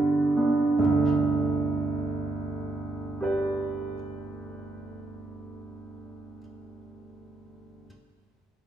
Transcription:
grand piano
Already playing: G2 D3 G3 B3 D4 G4
0.37 B3 D4
0.79 G1 D2
3.21 G4 B4 D5

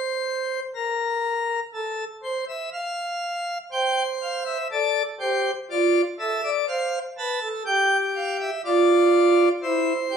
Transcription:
pipe organ
Already playing: C5
0.75 A#4
1.74 A4
2.24 C5
2.49 E5
2.73 F5
3.72 C5 G5
4.22 F5
4.46 E5
4.72 A4 D5
5.20 G4 C5
5.70 F4 D5
6.19 A4 E5
6.44 D5
6.68 C5 F5
7.18 B4 A5
7.42 A4
7.66 G4 G5
8.16 F5
8.41 E5
8.65 F4 D5
9.63 E4 C5
10.11 G4

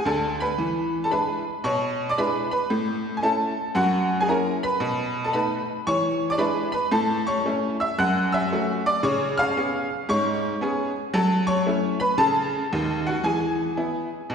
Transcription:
honky-tonk piano
0.06 D2 D3 A4 A5
0.40 B4 B5
0.58 E3
1.04 A4 A5
1.11 G#3 D4 E4 B4 B5
1.64 B2 C#5 C#6
2.09 D5 D6
2.18 G#3 D4 E4 B4 B5
2.51 B4 B5
2.70 A2
3.17 G#5
3.22 A3 C#4 E4 A4 A5
3.75 F#2 F#4 F#5
4.21 G#4 G#5
4.28 A#3 C#4 E4 A#4 A#5
4.63 B4 B5
4.80 B2
5.24 A4 A5
5.33 A3 B3 D#4 B4 B5
5.87 E3 C#5 C#6
6.30 D5 D6
6.38 G#3 D4 E4 B4 B5
6.72 B4 B5
6.91 A2 A4 A5
7.27 C#5 C#6
7.46 A3 C#4 E4
7.80 E5 E6
7.99 F#2 F#5 F#6
8.32 E5 E6
8.52 A3 C#4 F#4
8.86 D5 D6
9.03 C#3 C#5 C#6
9.38 F5 F6
9.57 B3 C#4 G#4
10.09 G#2 C#5 C#6
10.61 B3 C#4 G#4
11.14 F#3 A4 A5
11.47 C#5 C#6
11.67 A3 C#4 E4
12.00 B4 B5
12.18 C#3 A4 A5
12.73 D#2 D#3
13.07 F#4 F#5
13.24 E3 G#4 G#5
13.77 B3 E4
14.30 B2

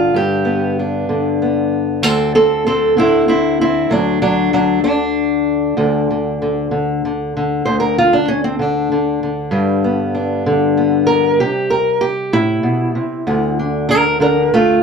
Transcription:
steel-string acoustic guitar
Already playing: G2 D3 G3 F4
0.14 G2 G4
0.45 B3
0.79 D4
1.09 D3
1.42 B3
2.03 D2 C4 A4
2.35 C4 A4
2.67 C4 A4
2.97 D3 C4 E4
3.28 C4 E4
3.61 C4 E4
3.90 D2 F#3 D4
4.22 F#3 D4
4.53 F#3 D4
4.83 D3 D4
5.77 D2 D3
6.11 D3
6.42 D3
6.71 D3
7.05 D3
7.37 D3
7.65 D2 C5
7.80 A#4
7.98 F4
8.13 D4
8.28 C#4
8.44 C4
8.59 D3 D4
8.92 D3
9.23 D3
9.51 G2 G3
9.84 B3
10.15 D4
10.46 D3
10.77 B3
11.07 A#4
11.40 C3 G4
11.70 A#4
12.01 G4
12.33 A2 E4
12.63 B2
12.95 C3
13.27 D2 D3
13.59 D4
13.89 D4 A#4
14.20 D3 D4 A#4
14.54 A3 F4

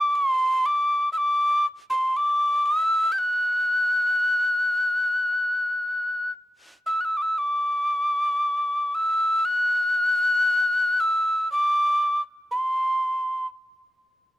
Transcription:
tin whistle
Already playing: D6
0.15 C6
0.66 D6
1.13 E6
1.18 D6
1.90 C6
2.17 D6
2.66 E6
3.12 G6
3.18 F#6
6.86 E6
7.01 F#6
7.05 E6
7.17 D6
7.22 E6
7.38 D6
8.95 E6
9.45 F#6
11.00 E6
11.52 D6
12.51 C6

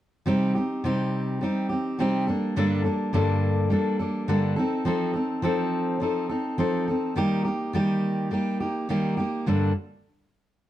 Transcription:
steel-string acoustic guitar
0.26 C3 G3 C4 D#4 G4
0.55 C4 D#4 G4
0.84 C3 G3 C4 D#4 G4
1.41 G3 C4 D#4 G4
1.69 C4 D#4 G4
1.99 C3 G3 C4 D#4 G4
2.27 G3 A#3 D4 A4
2.56 G2 D3 G3 A#3 D4 A4
2.84 G3 A#3 D4 A4
3.13 G2 D3 G3 A#3 D4 A4
3.70 G3 A#3 D4 A4
3.99 G3 A#3 D4 A4
4.28 G2 D3 G3 A#3 D4 A4
4.56 C4 D#4 A4
4.85 F3 C4 D#4 A4
5.13 C4 D#4 A4
5.42 F3 C4 D#4 A4
6.00 F3 C4 D#4 A4
6.29 C4 D#4 A4
6.58 F3 C4 D#4 A4
6.88 C4 D#4 A4
7.16 D#3 G3 A#3 D#4 G4
7.44 A#3 D#4 G4
7.73 D#3 G3 A#3 D#4 G4
8.31 G3 A#3 D#4 G4
8.60 A#3 D#4 G4
8.89 D#3 G3 A#3 D#4 G4
9.17 A#3 D#4 G4
9.46 G2 D3 G3 A#3 D4 A4

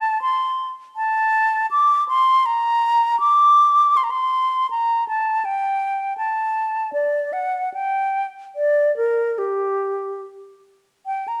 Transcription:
flute
Already playing: A5
0.22 C6
0.96 A5
1.71 D6
2.09 C6
2.46 A#5
3.20 D6
3.97 C6
4.04 A#5
4.11 C6
4.71 A#5
5.09 A5
5.45 G5
6.18 A5
6.93 D5
7.33 F#5
7.74 G5
8.56 D5
8.97 A#4
9.38 G4
11.06 G5
11.28 A#5

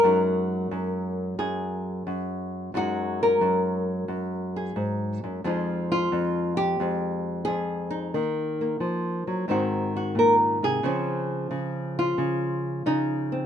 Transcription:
nylon-string guitar
Already playing: A#4
0.04 F#2 F#3 G#3 D#4
0.71 F#2
1.39 F#2 G#4
2.07 F#2
2.74 F#2 F#3 G#3 D#4 F#4
3.23 A#4
3.41 F#2
4.08 F#2
4.56 G#4
4.76 G#2
5.24 F#2
5.44 F2 F3 G#3 D#4 F4
5.92 F4
6.12 F2
6.57 G4
6.80 F2 G#3
7.45 F2 G#4
7.90 D#4
8.14 D#3 A#3
8.61 A#3
8.80 F3
9.27 F#3
9.48 G#2 D#3 C4 D#4 F#4
9.96 F#4
10.15 A#2
10.19 A#4
10.63 C3 G#4
10.83 C#3 F3 C4 C#4
11.51 C#3
11.99 F4
12.18 C#3
12.86 C#3 D#4
13.32 C4

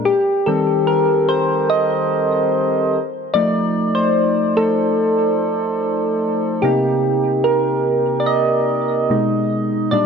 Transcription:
synth keys
Already playing: A#4
0.05 G4
0.46 D#3 G3 C4 A4
0.87 A#4
1.29 C5
1.70 D#5
3.34 F3 A3 D#4 D5
3.95 C5
4.57 F3 A3 D#4 A4
6.62 C3 A#3 D#4 G4
7.44 A#4
8.20 D5
8.26 D#5
9.10 B2 G#3 D#4
9.91 A#2 G3 D4 D5

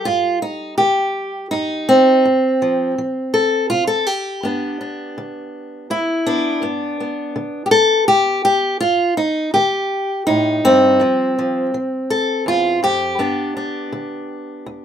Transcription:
steel-string acoustic guitar
Already playing: G3
0.05 G2 F4
0.42 D#4
0.78 D#3 G4
1.51 G2 D#4
1.89 C4
2.25 F2
2.62 F3
2.98 F3
3.34 A4
3.70 C3 F4
3.87 A4
4.07 G4
4.43 G2 B3 D4
4.81 D4
5.18 D3
5.90 D2 E4
6.27 B3 D4
6.62 G2 B3
7.00 B3
7.36 D3
7.66 G4
7.71 A4
8.08 D2 G4
8.45 G4
8.80 G2 F4
9.17 D#4
9.54 D#3 G4
10.27 A2 D#4
10.64 G2 C4
11.00 F2 F3
11.39 F3
11.74 F3
12.10 A4
12.46 E2 F4
12.83 F2 G4
13.19 G2 B3 D4
13.57 D4
13.93 D3
14.66 D2

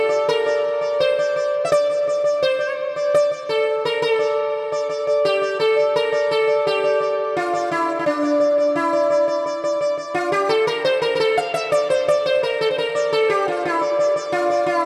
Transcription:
sitar
Already playing: A4
0.09 D5
0.29 A#4
0.46 D5
0.81 D5
1.00 C5
1.19 D5
1.36 D5
1.65 E5
1.72 D5
1.90 D5
2.07 D5
2.24 D5
2.43 C5
2.59 D5
2.96 D5
3.15 D5
3.32 D5
3.49 A4
3.85 A#4
4.02 A4
4.19 D5
4.72 D5
4.89 D5
5.07 D5
5.25 G4
5.42 D5
5.60 A4
5.76 D5
5.96 A#4
6.12 D5
6.31 A4
6.48 D5
6.67 G4
6.84 D5
7.00 D5
7.37 F4
7.54 D5
7.71 E4
7.99 E4
8.06 D4
8.23 D5
8.40 D5
8.58 D5
8.76 E4
8.93 D5
9.10 D5
9.28 D5
9.46 D5
9.64 D5
9.81 D5
9.97 D5
10.15 F4
10.32 G4
10.49 A4
10.67 A#4
10.85 C5
11.02 A#4
11.15 A#4
11.20 A4
11.37 F5
11.54 E5
11.72 D5
11.90 C5
12.08 D5
12.26 C5
12.43 A#4
12.61 A4
12.71 C5
12.78 A#4
12.95 D5
13.13 A4
13.30 G4
13.48 F4
13.65 E4
13.81 D5
13.99 D5
14.16 D5
14.32 F4
14.50 D5
14.66 E4

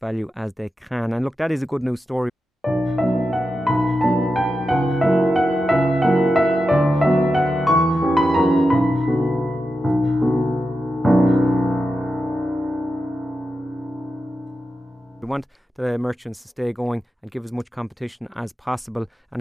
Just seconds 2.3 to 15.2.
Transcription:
upright piano
2.64 B1 D5
2.98 F#3 B3 D4 E5
3.33 F#5
3.67 B1 B5
4.01 F#3 B3 D4 A5
4.36 G5
4.68 C#2 F#5
5.01 F#3 A#3 E4 E5
5.36 F#5
5.69 C#2 E5
6.02 F#3 A#3 E4 F#5
6.36 E5
6.69 D2 D5
7.01 F#3 B3 F#4 E5
7.35 F#5
7.67 E2 C#6
8.02 E3 C#4 G4
8.17 B5
8.34 F#2 E3 C#4 F#4 A#5
8.70 B1 B5
9.07 D3 B3 F#4
9.84 B1
10.21 D3 B3 F#4
11.04 B1 F#2 F#3 B3 D4 F#4

